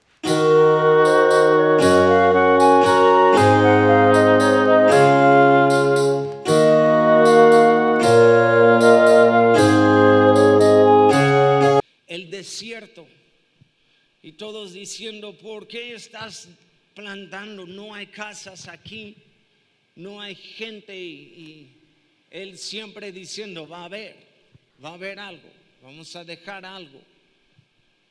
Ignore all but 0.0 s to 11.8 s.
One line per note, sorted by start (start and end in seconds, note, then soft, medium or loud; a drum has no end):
0.24 1.79 D#3 soft
0.24 1.77 D#4 soft
0.24 1.79 D#4 medium
0.24 1.77 F#4 soft
0.24 1.78 F#4 medium
0.24 1.78 A#4 soft
0.24 tambourine medium
0.28 1.84 D#3 medium
0.28 1.01 A#4 medium
1.05 1.56 C5 medium
1.05 tambourine soft
1.31 tambourine medium
1.57 1.82 C#5 medium
1.79 3.36 F#2 medium
1.79 3.33 F#2 medium
1.79 2.80 C#4 soft
1.79 2.33 C#4 medium
1.79 2.81 F#4 soft
1.79 2.32 F#4 medium
1.79 2.82 A#4 soft
1.79 2.08 D#5 medium
1.79 tambourine medium
2.08 2.33 F5 medium
2.34 2.84 C#4 medium
2.34 2.84 F#4 medium
2.34 2.59 F#5 medium
2.59 2.85 G#5 medium
2.59 tambourine medium
2.82 3.33 C#4 medium
2.82 3.38 C#4 medium
2.82 3.34 F#4 soft
2.82 3.35 A#4 medium
2.86 3.38 F#4 medium
2.86 3.38 A#5 medium
2.86 tambourine soft
3.33 4.88 G#2 medium
3.33 4.86 G#3 medium
3.33 4.90 C4 medium
3.33 4.86 D#4 medium
3.33 4.87 C5 soft
3.33 3.62 G#5 medium
3.37 4.88 G#2 medium
3.37 4.94 D#4 medium
3.37 tambourine medium
3.63 3.87 F#5 medium
3.88 4.13 F5 medium
4.14 4.42 D#5 medium
4.14 tambourine medium
4.40 4.65 C#5 medium
4.40 tambourine soft
4.66 4.91 D#5 medium
4.88 6.18 C#3 soft
4.88 6.19 C#3 medium
4.88 6.42 G#3 soft
4.88 6.19 C#4 medium
4.88 6.42 F4 soft
4.88 6.22 F4 medium
4.88 6.43 C#5 soft
4.88 tambourine medium
4.92 5.94 F5 medium
5.70 tambourine medium
5.96 tambourine medium
6.46 7.99 D#3 medium
6.46 7.99 D#3 soft
6.46 7.99 A#3 medium
6.46 7.98 F#4 soft
6.46 7.99 F#4 medium
6.46 7.99 A#4 soft
6.46 7.21 D#5 medium
6.46 tambourine medium
7.25 7.79 F5 medium
7.25 tambourine medium
7.52 tambourine soft
7.77 8.05 F#5 medium
8.00 9.54 A#2 medium
8.00 9.54 A#2 soft
8.00 9.52 A#3 soft
8.00 9.54 A#3 medium
8.00 9.52 F4 soft
8.00 9.54 F4 medium
8.00 9.53 A#4 soft
8.00 8.80 C#5 medium
8.00 tambourine medium
8.81 9.31 D#5 medium
8.81 tambourine medium
9.06 tambourine medium
9.32 9.59 F5 medium
9.54 11.09 G#2 medium
9.54 11.08 G#2 medium
9.54 10.58 C4 medium
9.54 11.07 D#4 soft
9.54 11.07 G#4 soft
9.54 10.58 G#4 medium
9.54 11.08 C5 medium
9.54 10.33 C5 medium
9.54 tambourine medium
10.34 10.58 C#5 medium
10.34 tambourine medium
10.59 11.13 C4 medium
10.59 11.11 G#4 medium
10.59 10.85 D#5 medium
10.59 tambourine medium
10.85 11.12 G#5 medium
11.09 11.80 C#3 medium
11.09 11.80 C#3 soft
11.09 11.60 C#4 soft
11.09 11.63 C#4 medium
11.09 11.61 G#4 soft
11.09 11.63 G#4 medium
11.09 11.62 C#5 soft
11.09 11.64 F#5 medium
11.09 tambourine medium
11.61 11.80 C#4 soft
11.61 11.80 C#4 medium
11.61 11.80 G#4 soft
11.61 11.80 G#4 medium
11.61 11.80 C#5 soft
11.61 11.80 F5 medium